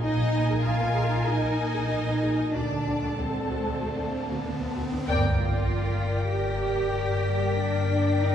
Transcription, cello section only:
0.01 D#4
0.65 F4
1.29 D#4
2.55 D4
3.19 C4
5.39 F4
6.33 G4
7.59 D4
8.23 D#4

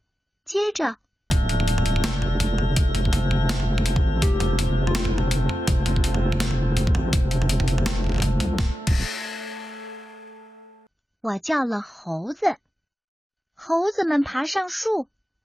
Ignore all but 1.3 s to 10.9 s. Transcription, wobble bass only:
1.31 D1
1.78 D1
2.04 F1
2.77 F1
4.04 A1
4.22 F1
4.69 F1
5.68 F1
6.95 A1
7.13 F1
7.60 F1
8.40 C2
8.58 D1
8.87 D1

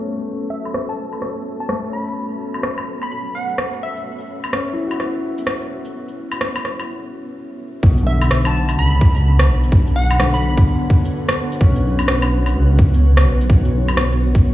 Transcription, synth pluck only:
0.50 E5
0.89 A5
1.60 A5
1.93 B5
3.03 B5
3.12 B5
3.35 F#5
3.83 E5
8.07 E5
8.47 A5
8.79 B5
9.96 F#5
10.34 B5
10.43 B5

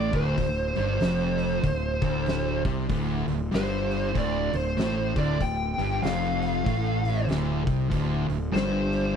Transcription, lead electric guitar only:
Already playing: D5
0.15 C5
3.55 C5
4.18 D5
4.55 C5
5.18 D5
5.42 G5
6.03 F5
8.53 C5

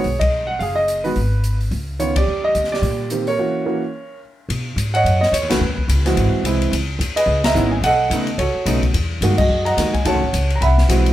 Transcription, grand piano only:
Already playing: G#4 C#5
0.19 D#5
0.47 F#5
0.59 G#4 F5
0.75 D#5
1.04 D#3 G#3 B3 F#4 B4
1.99 D#3 B3 C#4 F4 C#5
2.17 G4 D5
2.44 D#5
2.72 G4 D5
3.11 D#3 A#3 C4 G4
3.28 A#4 C#5
3.39 E3 A#3 C#4 F#4
3.66 E3 A#3 C#4 F#4
4.94 C#5 D#5 F#5
5.21 D#5
5.33 C#5
5.49 D#3 A3 C#4 F#4 B4
6.05 E3 G#3 C4 F#4
6.45 E3 G#3 C4 E4
7.16 G#4 B4 D#5
7.44 D#5 E5 A#5
7.55 D#3 B3 C#4 E4
7.71 G#5
7.84 A4 D#5 F#5
8.12 C#3 A3 B3 D#4
8.38 F#4 A4 C#5
8.66 C#3 A3 B3 D#4
9.23 D#3 G#3 A#3 F#4
9.38 F#4 G#4 D#5
9.65 D#5 F#5 A#5
9.78 D#3 G#3 A#3 F#4
9.94 G#5
10.05 D#3 A3 C#4 F#4 C#5 F#5 A5
10.56 A#5
10.62 E5 F#5 B5
10.89 E3 G#3 C4 F#4

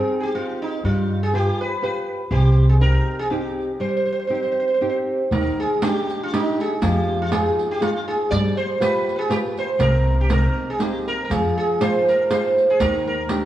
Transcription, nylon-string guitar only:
Already playing: C4 D#4 G5
0.34 C4 D#4 G4
0.85 G3
1.33 F4 G4 B4
1.82 F4 G4 B4
2.31 C3
2.80 C4 D#4 G4
3.31 C4 D#4 G4
3.80 G3
4.30 C4 D#4 G4
4.81 C4 D#4 G4
5.32 D#3
5.82 D4 D#4 G4
6.32 D4 D#4 G4
6.82 F3
7.31 D#4 F4 G#4
7.81 D#4 F4 G#4
8.31 G3
8.80 F4 G4 B4
9.29 F4 G4 B4
9.79 C3
10.29 A#3 C4 D#4
10.79 A#3 C4 D#4
11.30 F3
11.80 D#4 F4 G#4
12.30 D#4 F4 G#4
12.80 D#3
13.30 D4 D#4 G4

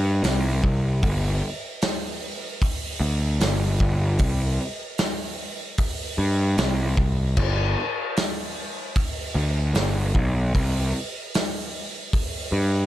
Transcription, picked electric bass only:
Already playing: G2
0.23 C2
0.64 C2
1.03 G1
3.00 D2
3.40 G1
3.80 G1
4.19 C2
6.18 G2
6.58 C2
6.97 C2
7.37 G1
9.35 D2
9.74 G1
10.15 B1
10.55 C2
12.52 G2

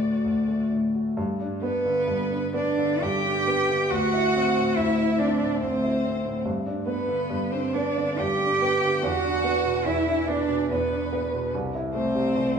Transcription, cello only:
Already playing: F#4
1.62 B3
2.55 D4
3.02 G4
3.90 F#4
4.77 E4
5.19 D4
5.61 C4
6.86 B3
7.51 C4
7.73 D4
8.18 G4
9.02 F#4
9.85 E4
10.27 D4
10.70 B3
11.94 C4

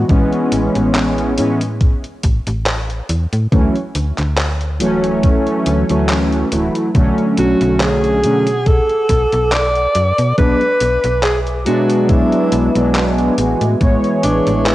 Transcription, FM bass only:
0.09 A1
0.52 A1
0.76 A1
1.38 A2
2.24 A1
2.47 A1
3.09 E2
3.33 A2
3.52 D2
3.95 D2
4.19 D2
4.81 D1
5.67 D2
5.90 D2
6.52 D1
6.95 B1
7.38 B1
7.61 B1
8.24 B2
9.09 B1
9.33 B1
9.95 F#2
10.19 B2
10.38 B1
10.81 B1
11.04 B1
11.67 B2
12.53 B1
12.76 B1
13.38 A1
13.61 A2
13.81 A1
14.24 A1
14.47 A1

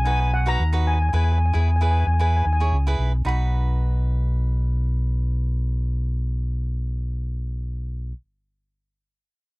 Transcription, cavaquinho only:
0.05 D#4 F#4 B4
0.46 D#4 F#4 B4
0.73 D#4 F#4 B4
1.13 E4 G#4 B4
1.53 E4 G#4 B4
1.81 E4 G#4 B4
2.19 E4 G#4 B4
2.60 E4 G#4 C#5
2.87 E4 G#4 B4
3.25 D#4 F#4 B4

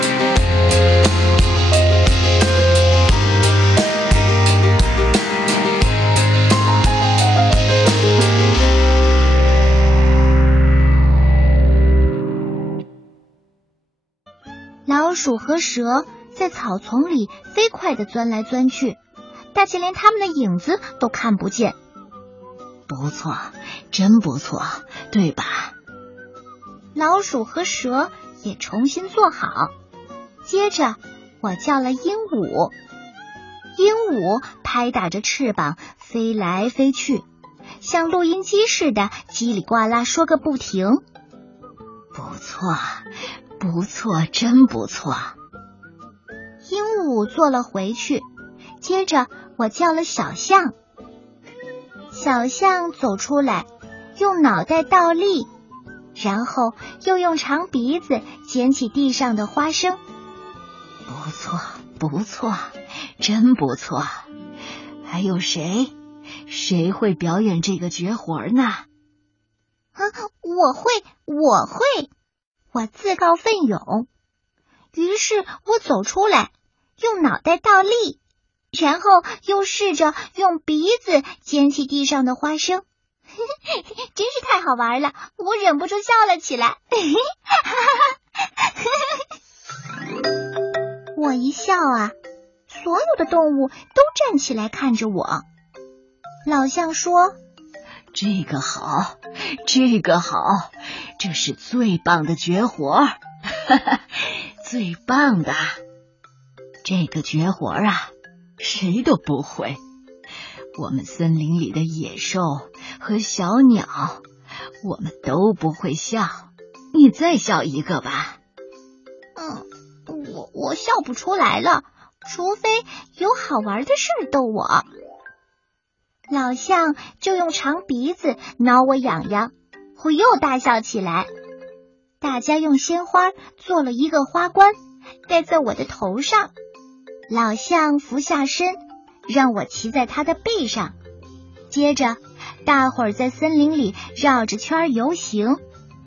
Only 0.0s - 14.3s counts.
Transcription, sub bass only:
0.37 F2
0.73 F2
1.39 F2
2.07 F2
3.10 G2
3.43 G2
4.11 G2
4.79 A#1
5.82 G#2
6.15 G#2
6.84 G#2
7.53 G#2
8.56 C2

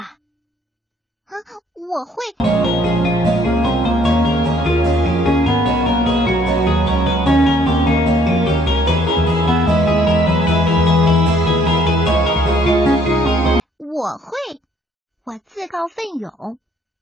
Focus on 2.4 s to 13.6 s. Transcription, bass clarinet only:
2.44 G#3
2.65 F3
3.25 G#3
3.45 A#3
3.65 C4
3.85 A#3
5.26 C#4
5.46 B3
5.87 A#3
6.26 F#3
7.26 C#4
7.66 C4
7.87 A#3
9.47 B3
9.67 G#3
10.27 F#3
10.47 E3
12.66 G#3
12.85 C#4
13.06 D#4
13.26 C4
13.55 A#3

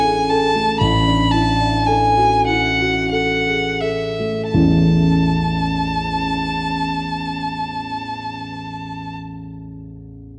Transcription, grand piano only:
Already playing: A1 C#4 D4 E4 A4
0.04 G#4
0.31 A4
0.55 A3
0.81 A1
1.07 D4
1.34 E4
1.60 D4
1.88 A4
2.17 F#4
2.48 E4
2.81 F#4
3.12 A4
3.47 G#4
3.83 A4
4.20 A3
4.54 A1 E2 E3 A3 C#4 E4

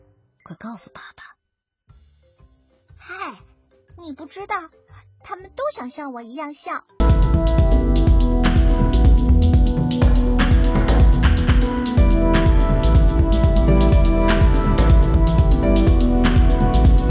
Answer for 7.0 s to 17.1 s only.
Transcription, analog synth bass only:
7.00 A1
7.83 G1
8.07 E1
8.93 A1
9.29 E2
10.02 E1
10.88 A1
11.24 E2
11.37 E1
11.97 E1
12.84 A1
13.92 E1
14.78 A1
15.63 G1
15.87 E1
16.74 A1

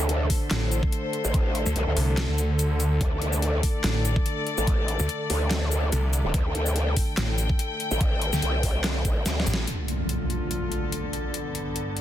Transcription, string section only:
Already playing: D3 A3 A4 C5
3.01 D5
6.34 G5
9.67 D2 D3 F4 A4
11.34 G2 B3

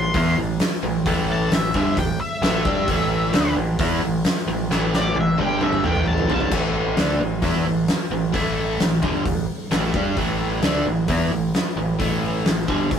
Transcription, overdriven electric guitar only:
0.15 E3 B3 E4
0.38 A2 E3
0.83 A2 E3
1.06 A2 E3 A3
1.52 A2 E3
1.75 G2 D3 G3
1.98 A2 E3
2.43 A2 E3 A3
2.66 G3 D4 G4
2.88 A2 E3 A3
3.33 D3 A3 D4
3.57 A2 E3
3.80 E3 B3 E4
4.03 A2 E3
4.48 A2 E3
4.71 A2 E3 A3
5.15 A2 E3
5.38 G2 D3 G3
5.60 G2 D3 G3
5.84 A2 E3 A3
6.29 G2 D3 G3
6.51 A2 E3 A3
6.97 D3 A3 D4
7.21 A2 E3
7.42 E3 B3 E4
7.65 A2 E3
8.11 A2 E3
8.32 A2 E3 A3
8.81 A2 E3
9.02 G2 D3 G3
9.26 A2 E3
9.71 A2 E3 A3
9.94 G3 D4 G4
10.17 A2 E3 A3
10.63 D3 A3 D4
10.87 A2 E3
11.08 E3 B3 E4
11.31 A2 E3
11.77 A2 E3
11.99 A2 E3 A3
12.46 A2 E3
12.68 G2 D3 G3
12.92 A2 E3

